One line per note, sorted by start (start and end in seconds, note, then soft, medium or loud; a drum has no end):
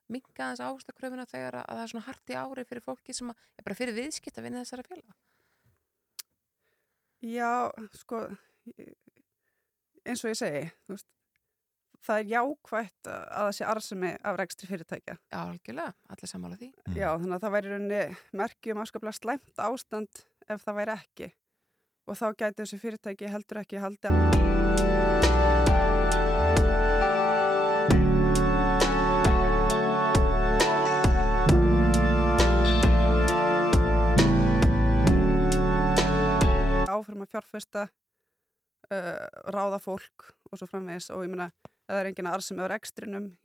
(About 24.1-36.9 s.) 24.10 24.31 E2 loud
24.10 24.25 D3 medium
24.10 24.31 E3 medium
24.10 27.41 E3 medium
24.10 27.42 G3 medium
24.10 27.87 G3 medium
24.10 25.59 A3 medium
24.10 27.42 A3 medium
24.10 27.43 D4 medium
24.10 27.44 F#4 medium
24.10 34.14 A4 medium
24.10 27.87 F#5 medium
24.10 36.87 A5 medium
24.33 25.19 E1 loud
24.33 27.91 E3 medium
24.33 kick loud
24.33 closed hi-hat medium
24.78 closed hi-hat medium
25.22 25.65 B1 loud
25.22 25.67 D4 medium
25.22 snare loud
25.22 closed hi-hat medium
25.66 26.39 E1 loud
25.66 26.11 A3 medium
25.66 28.80 D4 medium
25.66 27.00 G4 medium
25.66 kick loud
25.66 closed hi-hat medium
26.12 29.25 A3 medium
26.12 closed hi-hat medium
26.38 26.56 E2 loud
26.57 27.01 E1 medium
26.57 kick loud
26.57 closed hi-hat medium
27.01 28.01 G4 medium
27.88 29.21 D1 loud
27.88 31.44 D3 medium
27.88 31.49 D3 medium
27.88 31.44 F#3 medium
27.88 31.45 A3 medium
27.88 31.46 C#4 medium
27.88 31.45 F#4 medium
27.88 31.45 C#5 medium
27.88 kick loud
27.88 closed hi-hat medium
27.94 31.47 F#4 medium
28.35 closed hi-hat medium
28.80 29.24 C#4 medium
28.80 snare loud
28.80 closed hi-hat medium
29.24 29.68 D1 loud
29.24 29.69 A3 medium
29.24 31.60 C#4 medium
29.24 30.59 F#4 medium
29.24 kick medium
29.24 closed hi-hat medium
29.70 32.09 A3 medium
29.70 closed hi-hat medium
30.15 30.58 D1 loud
30.15 kick medium
30.15 closed hi-hat medium
30.59 30.85 E4 medium
30.59 snare loud
30.59 closed hi-hat medium
30.85 31.59 F#4 medium
31.04 31.47 D1 loud
31.04 kick medium
31.04 closed hi-hat medium
31.46 32.35 A#1 loud
31.46 34.12 D3 medium
31.46 34.13 F3 medium
31.46 34.14 A3 medium
31.46 34.15 F4 medium
31.46 34.15 D5 medium
31.46 kick loud
31.46 closed hi-hat medium
31.51 34.14 A#3 medium
31.51 34.15 F4 medium
31.94 closed hi-hat medium
32.38 32.81 A#1 loud
32.38 32.65 G3 medium
32.38 snare loud
32.38 closed hi-hat medium
32.65 32.83 A3 medium
32.83 33.26 A#1 loud
32.83 33.27 F3 medium
32.83 35.96 A3 medium
32.83 34.29 D4 medium
32.83 kick loud
32.83 closed hi-hat medium
33.28 34.28 F3 medium
33.28 closed hi-hat medium
33.73 34.19 A1 loud
33.73 kick medium
33.73 closed hi-hat medium
34.16 34.60 G1 loud
34.16 35.18 A2 medium
34.16 35.06 C#3 medium
34.16 35.07 G3 medium
34.16 35.06 A3 medium
34.16 35.08 B3 medium
34.16 35.08 E4 medium
34.16 35.06 G4 medium
34.16 35.06 B4 medium
34.16 36.87 C#5 medium
34.16 snare loud
34.16 closed hi-hat medium
34.62 35.05 A1 loud
34.62 kick medium
34.62 closed hi-hat medium
35.04 36.87 D3 medium
35.04 36.87 F#3 medium
35.04 36.87 A3 medium
35.04 36.87 F#4 medium
35.04 36.87 A4 medium
35.04 kick loud
35.04 closed hi-hat medium
35.08 36.87 C#4 medium
35.08 36.87 F#4 medium
35.52 closed hi-hat medium
35.97 36.39 F#1 loud
35.97 36.42 A3 medium
35.97 snare loud
35.97 closed hi-hat medium
36.41 36.85 D1 loud
36.41 36.86 F#3 medium
36.41 36.87 A3 medium
36.41 36.87 C#4 medium
36.41 kick loud
36.41 closed hi-hat medium